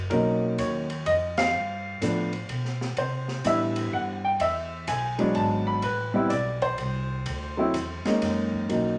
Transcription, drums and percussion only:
0.10 kick, ride
0.58 kick, hi-hat pedal, ride
0.90 ride
1.06 kick, ride
1.37 snare, ride
2.02 kick, hi-hat pedal, ride
2.33 ride
2.49 kick, ride
2.65 snare
2.81 snare
2.97 kick, ride
3.28 snare
3.44 kick, hi-hat pedal, ride
3.76 ride
3.92 kick
4.40 kick, ride
4.87 kick, hi-hat pedal, ride
5.19 ride
5.35 kick, ride
5.82 kick, ride
6.30 kick, hi-hat pedal, ride
6.62 kick, ride
6.78 kick, ride
7.26 kick, ride
7.74 kick, hi-hat pedal, ride
8.05 snare, ride
8.22 kick, snare, ride
8.53 kick
8.70 ride

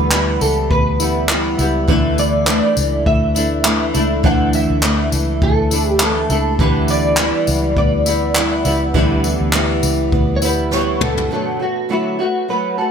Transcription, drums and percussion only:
0.11 clap
0.41 tambourine
0.71 kick
1.00 tambourine
1.29 clap
1.59 tambourine
1.88 kick
2.18 tambourine
2.47 clap
2.77 tambourine
3.06 kick
3.36 tambourine
3.65 clap
3.95 tambourine
4.24 kick
4.53 tambourine
4.83 clap
5.12 tambourine
5.42 kick
5.71 tambourine
6.00 clap
6.30 tambourine
6.59 kick
6.88 tambourine
7.17 clap
7.47 tambourine
7.77 kick
8.06 tambourine
8.35 clap
8.65 tambourine
8.94 kick
9.24 tambourine
9.53 clap
9.83 tambourine
10.12 kick
10.42 tambourine
10.72 snare
11.01 mid tom
11.17 floor tom

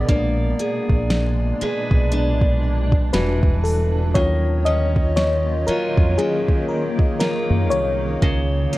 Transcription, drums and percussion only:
0.09 kick, closed hi-hat
0.59 closed hi-hat
0.89 kick
1.10 snare, closed hi-hat
1.61 closed hi-hat
1.91 kick
2.12 closed hi-hat
2.42 kick
2.92 kick
3.13 snare, closed hi-hat
3.43 kick
3.65 open hi-hat
4.15 kick, closed hi-hat
4.66 closed hi-hat
4.96 kick
5.17 snare, closed hi-hat
5.68 closed hi-hat
5.98 kick
6.19 closed hi-hat
6.48 kick
6.99 kick
7.20 snare, closed hi-hat
7.72 closed hi-hat
8.22 kick, closed hi-hat
8.73 closed hi-hat

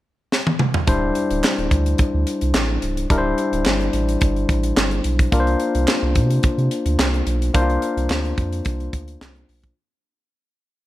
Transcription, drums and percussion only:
0.32 snare
0.47 high tom
0.59 mid tom
0.74 floor tom
0.87 kick, closed hi-hat
1.15 closed hi-hat
1.31 closed hi-hat
1.44 snare, clap
1.58 closed hi-hat
1.71 kick, closed hi-hat
1.86 closed hi-hat
1.98 kick, closed hi-hat
2.27 closed hi-hat
2.41 closed hi-hat
2.54 snare, clap
2.82 closed hi-hat
2.97 closed hi-hat
3.10 kick, closed hi-hat
3.38 closed hi-hat
3.53 closed hi-hat
3.66 snare, clap
3.81 closed hi-hat
3.93 closed hi-hat
4.09 closed hi-hat
4.21 kick, closed hi-hat
4.36 closed hi-hat
4.49 kick, closed hi-hat
4.63 closed hi-hat
4.77 snare, clap
4.91 closed hi-hat
5.04 closed hi-hat
5.19 kick, closed hi-hat
5.32 kick, closed hi-hat
5.47 closed hi-hat
5.60 closed hi-hat
5.75 closed hi-hat
5.88 snare, clap
6.15 kick, closed hi-hat
6.30 closed hi-hat
6.43 kick, closed hi-hat
6.59 closed hi-hat
6.71 closed hi-hat
6.86 closed hi-hat
6.99 snare, clap
7.14 closed hi-hat
7.27 closed hi-hat
7.42 closed hi-hat
7.55 kick, closed hi-hat
7.70 closed hi-hat
7.82 closed hi-hat
7.97 closed hi-hat
8.10 snare, clap
8.25 closed hi-hat
8.38 kick, closed hi-hat
8.53 closed hi-hat
8.65 kick, closed hi-hat
8.80 closed hi-hat
8.93 kick, closed hi-hat
9.08 closed hi-hat
9.21 snare, clap
9.36 closed hi-hat
9.49 open hi-hat
9.64 kick, closed hi-hat

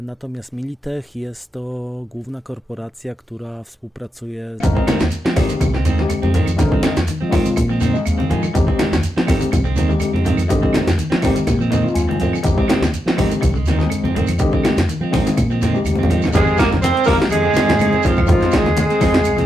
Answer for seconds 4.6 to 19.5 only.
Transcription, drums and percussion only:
4.63 kick, closed hi-hat, low conga, shekere
4.77 kick
4.87 snare, closed hi-hat, high conga, claves, shekere
5.00 snare, shekere
5.10 closed hi-hat, shekere
5.26 snare
5.36 kick, open hi-hat, high conga, low conga, claves
5.49 closed hi-hat, shekere
5.61 kick, closed hi-hat, high conga, low conga, claves, shekere
5.74 snare, shekere
5.85 closed hi-hat, high conga, shekere
5.98 snare, shekere
6.09 closed hi-hat, claves, shekere
6.23 high conga
6.34 closed hi-hat, low conga, shekere
6.46 closed hi-hat, claves, shekere
6.58 kick, snare, closed hi-hat, low conga, shekere
6.72 kick
6.82 snare, closed hi-hat, high conga, claves, shekere
6.96 snare, closed hi-hat, shekere
7.07 closed hi-hat, shekere
7.32 kick, open hi-hat, high conga, low conga, claves
7.45 closed hi-hat, shekere
7.56 kick, closed hi-hat, claves, shekere
7.70 shekere
7.80 closed hi-hat, high conga, shekere
7.94 shekere
8.06 closed hi-hat, claves, shekere
8.20 high conga
8.30 closed hi-hat, high conga, low conga, shekere
8.43 claves, shekere
8.55 kick, closed hi-hat, low conga, shekere
8.68 kick
8.79 snare, closed hi-hat, high conga, claves, shekere
8.93 snare, high conga, shekere
9.03 closed hi-hat, shekere
9.18 snare
9.27 kick, open hi-hat, high conga, low conga, claves
9.41 closed hi-hat, shekere
9.52 kick, closed hi-hat, high conga, low conga, claves, shekere
9.65 shekere
9.76 closed hi-hat, high conga, shekere
9.90 shekere
10.00 closed hi-hat, claves, shekere
10.16 high conga
10.24 closed hi-hat, high conga, low conga, shekere
10.37 closed hi-hat, claves, shekere
10.50 kick, closed hi-hat, low conga, shekere
10.63 kick
10.73 snare, closed hi-hat, high conga, claves, shekere
10.87 snare, closed hi-hat, high conga, shekere
10.99 closed hi-hat, shekere
11.12 snare
11.22 kick, open hi-hat, high conga, low conga, claves
11.36 closed hi-hat, shekere
11.47 kick, snare, closed hi-hat, high conga, claves, shekere
11.61 shekere
11.72 snare, closed hi-hat, high conga, shekere
11.88 shekere
11.95 closed hi-hat, claves, shekere
12.11 high conga
12.20 closed hi-hat, low conga, shekere
12.33 claves, shekere
12.44 kick, closed hi-hat, shekere
12.58 kick
12.68 snare, closed hi-hat, high conga, claves, shekere
12.82 snare, high conga, shekere
12.94 closed hi-hat, shekere
13.08 snare
13.18 kick, open hi-hat, high conga, low conga, claves
13.31 closed hi-hat, shekere
13.42 kick, closed hi-hat, low conga, claves, shekere
13.55 shekere
13.66 snare, closed hi-hat, high conga, shekere
13.79 snare, shekere
13.90 closed hi-hat, claves, shekere
14.05 high conga
14.16 closed hi-hat, high conga, low conga, shekere
14.27 closed hi-hat, claves, shekere
14.38 kick, closed hi-hat, shekere
14.53 kick
14.64 snare, closed hi-hat, high conga, claves, shekere
14.77 snare, closed hi-hat, high conga, shekere
14.89 closed hi-hat, shekere
15.13 kick, open hi-hat, high conga, low conga, claves
15.26 snare, closed hi-hat, shekere
15.37 kick, closed hi-hat, high conga, claves, shekere
15.50 shekere
15.61 snare, closed hi-hat, high conga, shekere
15.75 shekere
15.85 closed hi-hat, high conga, claves, shekere
15.95 high conga
16.03 low conga
16.10 closed hi-hat, low conga, shekere
16.22 snare, claves, shekere
16.27 low conga
16.33 kick, closed hi-hat, low conga, shekere
16.47 shekere
16.58 kick, snare, closed hi-hat, claves, shekere
16.71 snare, high conga, low conga, shekere
16.82 closed hi-hat, high conga, shekere
16.94 closed hi-hat, shekere
17.04 kick, open hi-hat, claves, shekere
17.09 high conga
17.19 snare, shekere
17.30 closed hi-hat, claves, shekere
17.43 shekere
17.54 snare, closed hi-hat, high conga, shekere
17.68 snare, closed hi-hat, low conga, shekere
17.79 closed hi-hat, high conga, claves, shekere
17.92 high conga, shekere
18.02 kick, closed hi-hat, shekere
18.16 kick, claves, shekere
18.27 kick, closed hi-hat, low conga, shekere
18.40 snare, closed hi-hat, shekere
18.51 kick, snare, closed hi-hat, claves, shekere
18.64 snare, high conga, shekere
18.77 closed hi-hat, high conga, shekere
18.90 closed hi-hat, shekere
19.01 kick, open hi-hat, high conga, claves, shekere
19.14 snare, closed hi-hat, shekere
19.24 closed hi-hat, claves, shekere
19.37 closed hi-hat, high conga, shekere

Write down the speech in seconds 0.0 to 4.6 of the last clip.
natomiast Militech jest to główna korporacja, która współpracuje